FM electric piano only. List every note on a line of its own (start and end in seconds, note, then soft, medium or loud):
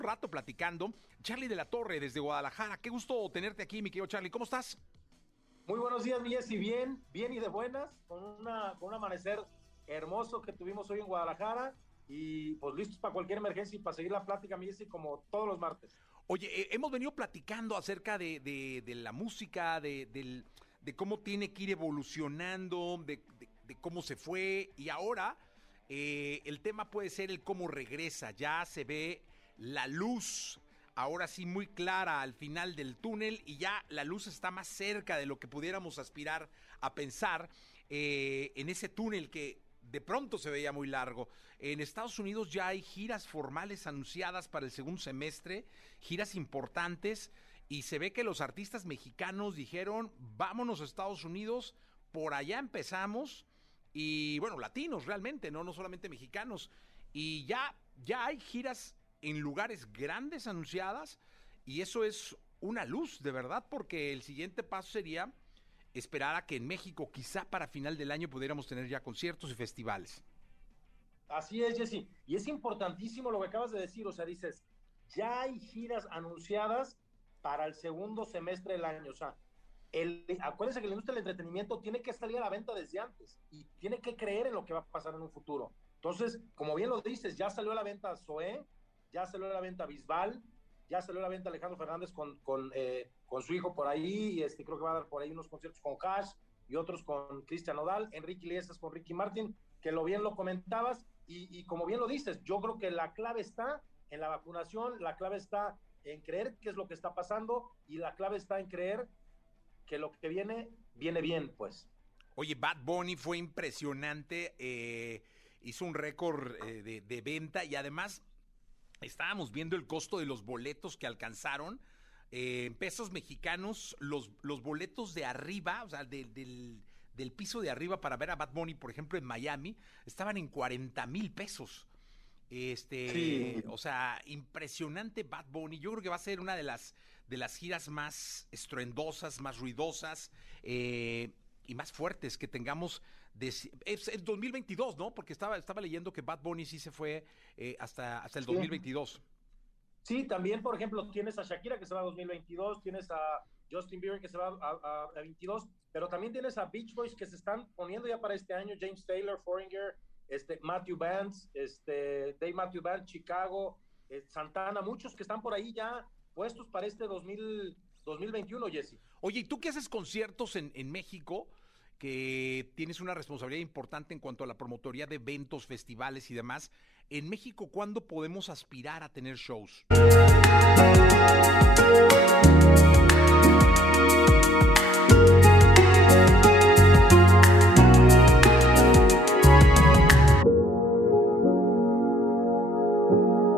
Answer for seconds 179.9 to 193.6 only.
179.90 180.73 F#3 medium
179.90 180.73 A#3 medium
179.90 180.73 C#4 medium
179.90 180.74 F4 medium
179.90 180.74 G#4 medium
180.76 182.39 F#3 medium
180.76 182.40 A#3 medium
180.76 182.40 C#4 medium
180.76 182.41 C#5 medium
180.76 182.40 F5 medium
182.42 183.39 F#3 medium
182.42 183.39 A#3 medium
182.42 183.40 C#4 medium
182.42 183.40 D#4 medium
182.42 183.41 F4 medium
183.42 185.06 F#3 medium
183.42 185.06 A#3 medium
183.42 185.07 C#4 medium
183.42 185.07 D#4 medium
183.42 185.07 F4 medium
185.08 186.05 F#3 medium
185.08 186.06 A#3 medium
185.08 186.06 C#4 medium
185.08 186.07 F4 medium
185.08 186.07 G#4 medium
186.08 187.72 F#3 medium
186.08 187.72 A#3 medium
186.08 187.73 C#4 medium
186.08 187.74 C#5 loud
186.08 187.73 F5 medium
187.75 188.72 F#3 medium
187.75 188.73 B3 medium
187.75 188.73 C#4 medium
187.75 188.74 D#4 medium
187.75 188.74 A#4 loud
188.75 190.39 B3 medium
188.75 190.39 C#4 medium
188.75 190.40 D#4 medium
188.75 190.40 F#4 medium
188.75 190.40 G#4 medium
190.42 191.39 F#3 medium
190.42 191.39 A#3 medium
190.42 191.40 C#4 medium
190.42 191.40 F4 medium
190.42 191.41 G#4 medium
191.43 193.06 F#3 medium
191.43 193.06 A#3 medium
191.43 193.07 C#4 medium
191.43 193.07 F4 medium
191.43 193.07 C#5 medium
193.09 193.58 F#3 medium
193.09 193.58 A#3 medium
193.09 193.58 C#4 medium
193.09 193.58 F4 medium
193.09 193.58 G#4 medium